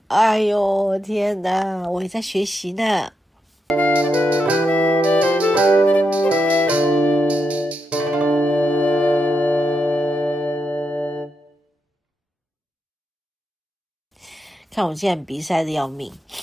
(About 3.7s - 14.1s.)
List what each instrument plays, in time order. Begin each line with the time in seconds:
Already playing: lute D3 D4 F4 A4, bassoon D3
3.76 trombone F4, recorder F5
3.96 tambourine
4.03 recorder D5
4.12 recorder B4, tambourine
4.32 tambourine
4.40 recorder A4
4.46 bassoon E3, lute B3 E4 G4, trombone G4, recorder B4
4.50 lute E3, tambourine
4.67 recorder E5
5.04 recorder D5, tambourine
5.21 bassoon F3, lute F3, recorder C5, tambourine
5.40 recorder A4, tambourine
5.54 bassoon G3, lute G3 B3 D4 G4, trombone G4, tambourine
5.58 recorder B4
5.86 recorder D5
5.94 trombone G4, recorder D5
6.12 tambourine
6.23 recorder C5
6.30 lute E3, bassoon E3, recorder E5, tambourine
6.50 tambourine
6.67 bassoon D3, lute D3 A3 D4 F4, trombone F4, recorder D5, tambourine
7.30 tambourine
7.50 tambourine
7.71 tambourine
7.92 lute D3, bassoon D3, trombone F4, recorder D5, tambourine
8.00 lute A3
8.06 lute D4
8.13 lute F4
8.21 lute D5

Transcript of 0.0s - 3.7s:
哎呦，天哪！我也在学习呢。